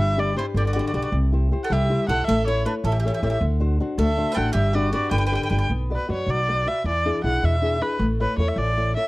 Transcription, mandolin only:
0, 0, Header, 1, 2, 480
1, 0, Start_track
1, 0, Key_signature, 1, "major"
1, 0, Tempo, 382409
1, 1413, Time_signature, 6, 3, 24, 8
1, 7166, Key_signature, 2, "minor"
1, 11395, End_track
2, 0, Start_track
2, 0, Title_t, "Mandolin"
2, 0, Program_c, 0, 25
2, 486, Note_on_c, 0, 64, 59
2, 548, Note_off_c, 0, 64, 0
2, 718, Note_on_c, 0, 67, 58
2, 796, Note_off_c, 0, 67, 0
2, 844, Note_on_c, 0, 66, 39
2, 903, Note_off_c, 0, 66, 0
2, 918, Note_on_c, 0, 66, 59
2, 978, Note_off_c, 0, 66, 0
2, 993, Note_on_c, 0, 66, 46
2, 1075, Note_off_c, 0, 66, 0
2, 1097, Note_on_c, 0, 66, 45
2, 1166, Note_off_c, 0, 66, 0
2, 1181, Note_on_c, 0, 66, 41
2, 1263, Note_off_c, 0, 66, 0
2, 1285, Note_on_c, 0, 66, 50
2, 1362, Note_off_c, 0, 66, 0
2, 2063, Note_on_c, 0, 69, 61
2, 2168, Note_off_c, 0, 69, 0
2, 2168, Note_on_c, 0, 67, 75
2, 2627, Note_on_c, 0, 69, 74
2, 2636, Note_off_c, 0, 67, 0
2, 2843, Note_off_c, 0, 69, 0
2, 2871, Note_on_c, 0, 69, 89
2, 3093, Note_off_c, 0, 69, 0
2, 3110, Note_on_c, 0, 64, 66
2, 3324, Note_off_c, 0, 64, 0
2, 3339, Note_on_c, 0, 62, 64
2, 3402, Note_off_c, 0, 62, 0
2, 3572, Note_on_c, 0, 69, 69
2, 3661, Note_off_c, 0, 69, 0
2, 3664, Note_on_c, 0, 67, 53
2, 3747, Note_off_c, 0, 67, 0
2, 3762, Note_on_c, 0, 67, 67
2, 3846, Note_off_c, 0, 67, 0
2, 3861, Note_on_c, 0, 67, 49
2, 3931, Note_off_c, 0, 67, 0
2, 3946, Note_on_c, 0, 67, 50
2, 4034, Note_off_c, 0, 67, 0
2, 4058, Note_on_c, 0, 67, 39
2, 4126, Note_off_c, 0, 67, 0
2, 4141, Note_on_c, 0, 67, 51
2, 4224, Note_off_c, 0, 67, 0
2, 5002, Note_on_c, 0, 69, 77
2, 5420, Note_off_c, 0, 69, 0
2, 5420, Note_on_c, 0, 71, 53
2, 5455, Note_on_c, 0, 69, 71
2, 5478, Note_off_c, 0, 71, 0
2, 5678, Note_off_c, 0, 69, 0
2, 5683, Note_on_c, 0, 67, 91
2, 5938, Note_off_c, 0, 67, 0
2, 5938, Note_on_c, 0, 66, 74
2, 6169, Note_off_c, 0, 66, 0
2, 6184, Note_on_c, 0, 66, 65
2, 6413, Note_off_c, 0, 66, 0
2, 6417, Note_on_c, 0, 71, 72
2, 6488, Note_off_c, 0, 71, 0
2, 6503, Note_on_c, 0, 71, 58
2, 6595, Note_off_c, 0, 71, 0
2, 6610, Note_on_c, 0, 71, 67
2, 6705, Note_off_c, 0, 71, 0
2, 6720, Note_on_c, 0, 71, 57
2, 6804, Note_off_c, 0, 71, 0
2, 6820, Note_on_c, 0, 71, 53
2, 6883, Note_off_c, 0, 71, 0
2, 6898, Note_on_c, 0, 71, 48
2, 6996, Note_off_c, 0, 71, 0
2, 7013, Note_on_c, 0, 71, 59
2, 7100, Note_off_c, 0, 71, 0
2, 11395, End_track
0, 0, End_of_file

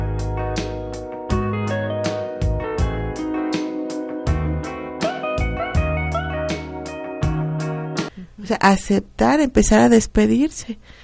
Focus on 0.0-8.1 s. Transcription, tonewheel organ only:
0, 0, Header, 1, 2, 480
1, 0, Start_track
1, 0, Tempo, 740741
1, 1807, Time_signature, 4, 2, 24, 8
1, 5238, End_track
2, 0, Start_track
2, 0, Title_t, "Tonewheel organ"
2, 0, Program_c, 0, 16
2, 0, Note_on_c, 0, 59, 63
2, 0, Note_on_c, 0, 63, 56
2, 0, Note_on_c, 0, 66, 56
2, 0, Note_on_c, 0, 70, 66
2, 1778, Note_off_c, 0, 59, 0
2, 1781, Note_off_c, 0, 63, 0
2, 1782, Note_off_c, 0, 66, 0
2, 1786, Note_off_c, 0, 70, 0
2, 1799, Note_on_c, 0, 60, 60
2, 1803, Note_on_c, 0, 63, 55
2, 1806, Note_on_c, 0, 66, 56
2, 1812, Note_on_c, 0, 71, 69
2, 3697, Note_off_c, 0, 60, 0
2, 3699, Note_off_c, 0, 63, 0
2, 3700, Note_off_c, 0, 66, 0
2, 3703, Note_off_c, 0, 71, 0
2, 3722, Note_on_c, 0, 61, 61
2, 3723, Note_on_c, 0, 63, 56
2, 3730, Note_on_c, 0, 66, 55
2, 3734, Note_on_c, 0, 70, 71
2, 5238, Note_off_c, 0, 61, 0
2, 5238, Note_off_c, 0, 63, 0
2, 5238, Note_off_c, 0, 66, 0
2, 5238, Note_off_c, 0, 70, 0
2, 5238, End_track
0, 0, End_of_file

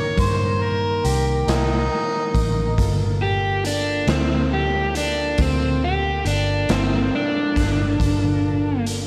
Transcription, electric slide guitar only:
0, 0, Header, 1, 2, 480
1, 0, Start_track
1, 0, Key_signature, -2, "minor"
1, 0, Tempo, 869565
1, 1538, Time_signature, 12, 3, 24, 8
1, 5002, End_track
2, 0, Start_track
2, 0, Title_t, "Electric slide guitar"
2, 0, Program_c, 0, 29
2, 1779, Note_on_c, 0, 67, 91
2, 2011, Note_off_c, 0, 67, 0
2, 2023, Note_on_c, 0, 62, 76
2, 2253, Note_on_c, 0, 60, 58
2, 2254, Note_off_c, 0, 62, 0
2, 2488, Note_off_c, 0, 60, 0
2, 2502, Note_on_c, 0, 67, 77
2, 2733, Note_off_c, 0, 67, 0
2, 2744, Note_on_c, 0, 62, 73
2, 2975, Note_off_c, 0, 62, 0
2, 2986, Note_on_c, 0, 60, 74
2, 3215, Note_off_c, 0, 60, 0
2, 3226, Note_on_c, 0, 67, 83
2, 3455, Note_off_c, 0, 67, 0
2, 3463, Note_on_c, 0, 62, 80
2, 3693, Note_off_c, 0, 62, 0
2, 3708, Note_on_c, 0, 60, 68
2, 3936, Note_off_c, 0, 60, 0
2, 3946, Note_on_c, 0, 62, 74
2, 4880, Note_off_c, 0, 62, 0
2, 5002, End_track
0, 0, End_of_file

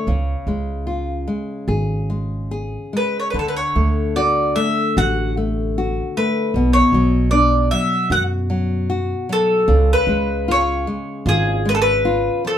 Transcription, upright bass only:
0, 0, Header, 1, 2, 480
1, 0, Start_track
1, 0, Tempo, 813008
1, 45, Time_signature, 4, 2, 24, 8
1, 3405, Tempo, 785340
1, 7566, End_track
2, 0, Start_track
2, 0, Title_t, "Upright bass"
2, 0, Program_c, 0, 32
2, 42, Note_on_c, 0, 37, 84
2, 197, Note_off_c, 0, 37, 0
2, 276, Note_on_c, 0, 37, 77
2, 740, Note_off_c, 0, 37, 0
2, 990, Note_on_c, 0, 32, 94
2, 1629, Note_off_c, 0, 32, 0
2, 1970, Note_on_c, 0, 38, 77
2, 2128, Note_off_c, 0, 38, 0
2, 2218, Note_on_c, 0, 38, 74
2, 2681, Note_off_c, 0, 38, 0
2, 2933, Note_on_c, 0, 33, 100
2, 3543, Note_off_c, 0, 33, 0
2, 3878, Note_on_c, 0, 35, 84
2, 4033, Note_off_c, 0, 35, 0
2, 4113, Note_on_c, 0, 35, 80
2, 4581, Note_off_c, 0, 35, 0
2, 4831, Note_on_c, 0, 42, 99
2, 5456, Note_off_c, 0, 42, 0
2, 5795, Note_on_c, 0, 37, 91
2, 5952, Note_off_c, 0, 37, 0
2, 6035, Note_on_c, 0, 37, 87
2, 6506, Note_off_c, 0, 37, 0
2, 6760, Note_on_c, 0, 32, 107
2, 7387, Note_off_c, 0, 32, 0
2, 7566, End_track
0, 0, End_of_file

